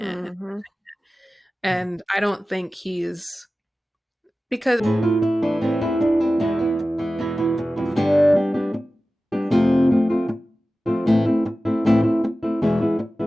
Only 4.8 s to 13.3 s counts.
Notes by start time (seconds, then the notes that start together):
4.83 A2 E3 A3 C4 E4 G#4
5.03 A3 C4 E4 F4
5.22 E4, muted nylon-string guitar stroke
5.42 E3 A3 C4 D4 E4
5.61 A2 E3 A3 C4 E4
5.81 E2 A3 C4 E4
6.01 D4, muted nylon-string guitar stroke
6.20 A3 C4 E4
6.40 E2 B2 E3 G#3 B3 E4
6.59 E3 G#3 B3 E4
6.79 muted nylon-string guitar stroke
6.98 E3 G#3 B3 E4
7.19 E2 B2 E3 G#3 B3 E4
7.38 B2 E3 G#3 B3 E4
7.57 E2, muted nylon-string guitar stroke
7.76 F2 E3 G#3 B3 E4
7.95 G2 D3 G3 B3 D4 G4
8.35 G3 B3 D4 G4
8.54 G3 B3 D4 G4
8.73 muted nylon-string guitar stroke
9.32 G3 B3 D4 G4
9.50 F2 C3 F3 A3 C4 F4
9.90 F3 A3 C4 F4
10.10 F3 A3 C4 F4
10.28 muted nylon-string guitar stroke
10.86 F3 A3 C4 F4
11.06 A2 E3 A3 C4 E4
11.25 A3 C4 E4
11.45 muted nylon-string guitar stroke
11.65 A3 C4 E4
11.85 A2 E3 A3 C4 E4
12.03 A3 C4 E4
12.24 muted nylon-string guitar stroke
12.43 A3 C4 E4
12.62 E2 B2 E3 G#3 B3 E4
12.81 E3 G#3 B3 E4
12.99 muted nylon-string guitar stroke
13.19 E3 G#3 B3 E4